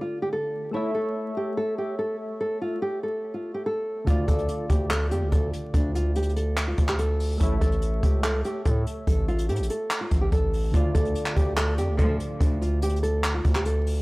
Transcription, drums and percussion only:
4.07 kick loud
4.07 closed hi-hat medium
4.28 kick medium
4.28 closed hi-hat medium
4.39 closed hi-hat soft
4.49 closed hi-hat medium
4.70 kick loud
4.70 closed hi-hat medium
4.90 clap loud
4.90 closed hi-hat medium
5.11 closed hi-hat medium
5.32 kick loud
5.32 closed hi-hat medium
5.53 closed hi-hat medium
5.74 kick loud
5.74 closed hi-hat medium
5.95 closed hi-hat medium
6.15 closed hi-hat medium
6.22 closed hi-hat medium
6.29 closed hi-hat soft
6.36 closed hi-hat medium
6.57 clap loud
6.57 closed hi-hat medium
6.78 kick loud
6.78 closed hi-hat medium
6.88 clap medium
6.99 closed hi-hat medium
7.20 open hi-hat medium
7.41 kick loud
7.41 closed hi-hat medium
7.61 kick medium
7.61 closed hi-hat medium
7.72 closed hi-hat soft
7.82 closed hi-hat medium
8.03 kick loud
8.03 closed hi-hat medium
8.24 clap loud
8.24 closed hi-hat medium
8.45 closed hi-hat medium
8.65 kick loud
8.65 closed hi-hat medium
8.87 closed hi-hat medium
9.07 kick loud
9.07 closed hi-hat medium
9.28 closed hi-hat soft
9.39 closed hi-hat medium
9.49 closed hi-hat medium
9.56 closed hi-hat medium
9.63 closed hi-hat medium
9.70 closed hi-hat medium
9.90 clap loud
9.90 closed hi-hat medium
10.11 kick loud
10.11 closed hi-hat medium
10.32 kick loud
10.32 closed hi-hat medium
10.53 open hi-hat medium
10.74 kick loud
10.74 closed hi-hat medium
10.95 kick medium
10.95 closed hi-hat medium
11.05 closed hi-hat soft
11.15 closed hi-hat medium
11.26 clap medium
11.36 kick loud
11.36 closed hi-hat medium
11.57 clap loud
11.57 closed hi-hat medium
11.78 closed hi-hat medium
11.99 kick loud
11.99 closed hi-hat medium
12.20 closed hi-hat medium
12.41 kick loud
12.41 closed hi-hat medium
12.62 closed hi-hat medium
12.82 closed hi-hat medium
12.89 closed hi-hat medium
12.96 closed hi-hat soft
13.03 closed hi-hat medium
13.24 clap loud
13.24 closed hi-hat medium
13.45 kick loud
13.45 closed hi-hat medium
13.55 clap medium
13.65 closed hi-hat medium
13.87 open hi-hat medium

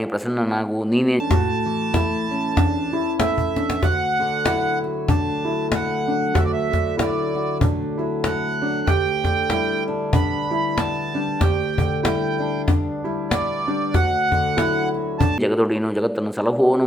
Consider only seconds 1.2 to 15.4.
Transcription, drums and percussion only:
1.31 cajon bass medium
1.31 cajon slap soft
1.68 cajon slap soft
1.94 cajon bass medium
1.94 cajon slap medium
2.45 cajon slap soft
2.57 cajon bass medium
2.57 cajon slap soft
2.94 cajon slap soft
3.20 cajon slap medium
3.38 cajon bass soft
3.56 cajon slap medium
3.70 cajon slap medium
3.83 cajon bass medium
3.83 cajon slap soft
4.20 cajon slap soft
4.46 cajon slap medium
4.83 cajon slap soft
5.08 cajon bass medium
5.72 cajon slap medium
6.22 cajon slap soft
6.35 cajon bass medium
6.35 cajon slap soft
6.73 cajon bass medium
6.73 cajon slap soft
6.99 cajon slap medium
7.36 cajon slap soft
7.61 cajon bass medium
8.24 cajon slap medium
8.74 cajon slap soft
8.87 cajon bass medium
8.87 cajon slap soft
9.25 cajon bass medium
9.25 cajon slap soft
9.50 cajon slap medium
9.88 cajon slap soft
10.13 cajon bass medium
10.78 cajon slap medium
11.28 cajon slap soft
11.41 cajon bass medium
11.41 cajon slap soft
11.78 cajon bass medium
12.05 cajon slap medium
12.42 cajon slap soft
12.55 cajon slap soft
12.68 cajon bass medium
12.68 cajon slap soft
13.06 cajon slap soft
13.31 cajon slap medium
13.94 cajon bass medium
13.94 cajon slap soft
14.32 cajon bass medium
14.32 cajon slap soft
14.58 cajon slap medium
14.95 cajon slap soft
15.21 cajon bass medium

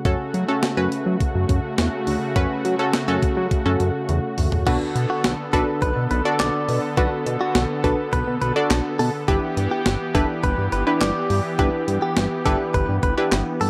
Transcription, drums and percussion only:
0.05 kick loud
0.05 closed hi-hat medium
0.34 closed hi-hat medium
0.63 snare loud
0.63 closed hi-hat medium
0.92 closed hi-hat medium
1.20 kick medium
1.20 closed hi-hat medium
1.49 kick medium
1.49 closed hi-hat medium
1.78 snare loud
1.78 closed hi-hat medium
2.07 open hi-hat medium
2.36 kick loud
2.36 closed hi-hat medium
2.65 closed hi-hat medium
2.93 snare loud
2.93 closed hi-hat medium
3.22 kick medium
3.22 closed hi-hat medium
3.51 kick medium
3.51 closed hi-hat medium
3.80 closed hi-hat medium
4.09 closed hi-hat medium
4.09 high tom medium
4.38 mid tom medium
4.38 open hi-hat medium
4.52 floor tom medium
4.67 kick loud
4.67 closed hi-hat medium
4.67 crash loud
4.96 closed hi-hat medium
5.24 snare loud
5.24 closed hi-hat medium
5.53 kick medium
5.53 closed hi-hat medium
5.82 kick medium
5.82 closed hi-hat medium
6.11 closed hi-hat medium
6.40 snare loud
6.40 clap medium
6.40 closed hi-hat medium
6.69 open hi-hat medium
6.97 kick loud
6.97 closed hi-hat medium
7.26 closed hi-hat medium
7.55 snare loud
7.55 closed hi-hat medium
7.84 kick medium
7.84 closed hi-hat medium
8.13 kick medium
8.13 closed hi-hat medium
8.42 closed hi-hat medium
8.70 snare loud
8.70 clap medium
8.70 closed hi-hat medium
8.99 open hi-hat medium
9.28 kick loud
9.28 closed hi-hat medium
9.57 closed hi-hat medium
9.86 snare loud
9.86 closed hi-hat medium
10.15 kick medium
10.15 closed hi-hat medium
10.44 kick medium
10.44 closed hi-hat medium
10.72 closed hi-hat medium
11.01 snare loud
11.01 clap medium
11.01 closed hi-hat medium
11.30 open hi-hat medium
11.59 kick loud
11.59 closed hi-hat medium
11.88 closed hi-hat medium
12.17 snare loud
12.17 closed hi-hat medium
12.46 kick medium
12.46 closed hi-hat medium
12.74 kick medium
12.74 closed hi-hat medium
13.03 kick medium
13.03 closed hi-hat medium
13.32 snare loud
13.32 clap medium
13.32 closed hi-hat medium
13.61 open hi-hat medium

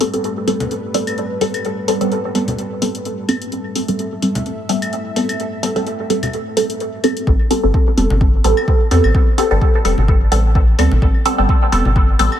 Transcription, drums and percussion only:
0.01 open hi-hat medium
0.14 closed hi-hat soft
0.24 closed hi-hat soft
0.48 open hi-hat medium
0.60 closed hi-hat soft
0.60 low conga medium
0.71 closed hi-hat soft
0.94 open hi-hat medium
1.07 closed hi-hat soft
1.07 claves medium
1.18 closed hi-hat soft
1.41 open hi-hat medium
1.54 closed hi-hat soft
1.54 claves medium
1.65 closed hi-hat soft
1.88 open hi-hat medium
2.01 closed hi-hat soft
2.12 closed hi-hat soft
2.35 open hi-hat medium
2.48 closed hi-hat soft
2.48 low conga medium
2.58 closed hi-hat soft
2.82 open hi-hat medium
2.95 closed hi-hat soft
3.05 closed hi-hat soft
3.29 open hi-hat medium
3.29 claves medium
3.42 closed hi-hat soft
3.52 closed hi-hat soft
3.76 open hi-hat medium
3.88 closed hi-hat soft
3.99 closed hi-hat soft
4.22 open hi-hat medium
4.35 closed hi-hat soft
4.35 low conga medium
4.46 closed hi-hat soft
4.69 open hi-hat medium
4.82 closed hi-hat soft
4.82 claves medium
4.93 closed hi-hat soft
5.16 open hi-hat medium
5.29 closed hi-hat soft
5.29 claves medium
5.40 closed hi-hat soft
5.63 open hi-hat medium
5.76 open hi-hat soft
5.87 closed hi-hat soft
6.10 open hi-hat medium
6.23 closed hi-hat soft
6.23 low conga medium
6.23 claves medium
6.33 closed hi-hat soft
6.57 open hi-hat medium
6.70 closed hi-hat soft
6.80 closed hi-hat soft
7.04 open hi-hat medium
7.04 claves medium
7.17 closed hi-hat soft
7.27 kick loud
7.51 open hi-hat medium
7.74 kick loud
7.98 open hi-hat medium
8.10 low conga medium
8.21 kick loud
8.44 open hi-hat medium
8.57 claves medium
8.68 kick medium
8.91 open hi-hat medium
9.04 claves medium
9.15 kick loud
9.38 open hi-hat medium
9.61 kick loud
9.85 open hi-hat medium
9.98 low conga medium
10.08 kick loud
10.32 open hi-hat medium
10.55 kick loud
10.79 open hi-hat medium
10.79 claves medium
10.92 low conga medium
11.02 kick loud
11.26 open hi-hat medium
11.49 kick loud
11.72 open hi-hat medium
11.85 low conga medium
11.96 kick loud
12.19 open hi-hat medium
12.32 claves medium

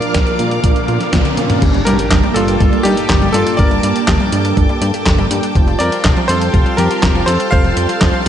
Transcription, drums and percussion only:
0.02 closed hi-hat soft
0.14 kick loud
0.14 snare loud
0.14 closed hi-hat loud
0.27 closed hi-hat soft
0.39 closed hi-hat medium
0.51 closed hi-hat soft
0.64 kick loud
0.64 closed hi-hat medium
0.76 closed hi-hat soft
0.88 closed hi-hat soft
1.01 snare soft
1.01 closed hi-hat soft
1.13 kick loud
1.13 snare loud
1.13 closed hi-hat medium
1.13 high tom medium
1.25 closed hi-hat soft
1.25 high tom medium
1.37 closed hi-hat medium
1.37 mid tom medium
1.50 closed hi-hat soft
1.50 mid tom medium
1.62 kick loud
1.62 closed hi-hat medium
1.62 crash loud
1.74 closed hi-hat soft
1.87 closed hi-hat loud
1.99 closed hi-hat medium
2.11 kick loud
2.11 snare loud
2.11 clap loud
2.11 closed hi-hat medium
2.24 closed hi-hat soft
2.36 closed hi-hat medium
2.48 closed hi-hat medium
2.60 kick loud
2.60 closed hi-hat medium
2.73 closed hi-hat soft
2.85 closed hi-hat loud
2.97 closed hi-hat medium
3.10 kick loud
3.10 snare loud
3.10 clap loud
3.10 closed hi-hat medium
3.22 closed hi-hat soft
3.34 closed hi-hat loud
3.47 closed hi-hat medium
3.59 kick loud
3.59 closed hi-hat medium
3.71 closed hi-hat soft
3.83 closed hi-hat loud
3.96 closed hi-hat medium
4.08 kick loud
4.08 snare loud
4.08 clap loud
4.08 closed hi-hat medium
4.20 closed hi-hat soft
4.32 closed hi-hat medium
4.45 closed hi-hat medium
4.57 kick loud
4.57 closed hi-hat medium
4.69 closed hi-hat soft
4.82 closed hi-hat medium
4.94 closed hi-hat medium
5.06 kick loud
5.06 snare loud
5.06 clap loud
5.06 closed hi-hat medium
5.18 closed hi-hat soft
5.31 closed hi-hat medium
5.43 closed hi-hat medium
5.55 kick loud
5.55 closed hi-hat soft
5.68 closed hi-hat soft
5.80 closed hi-hat medium
5.92 closed hi-hat medium
6.05 kick loud
6.05 snare loud
6.05 clap loud
6.05 closed hi-hat medium
6.17 closed hi-hat soft
6.29 closed hi-hat medium
6.41 closed hi-hat medium
6.54 kick loud
6.54 closed hi-hat medium
6.66 closed hi-hat soft
6.78 closed hi-hat medium
6.91 closed hi-hat medium
7.03 kick loud
7.03 snare loud
7.03 clap loud
7.03 closed hi-hat medium
7.15 closed hi-hat soft
7.28 closed hi-hat medium
7.40 closed hi-hat medium
7.52 kick loud
7.52 closed hi-hat soft
7.65 closed hi-hat soft
7.77 closed hi-hat medium
7.89 closed hi-hat medium
8.01 kick loud
8.01 snare loud
8.01 clap loud
8.01 closed hi-hat medium
8.14 closed hi-hat soft

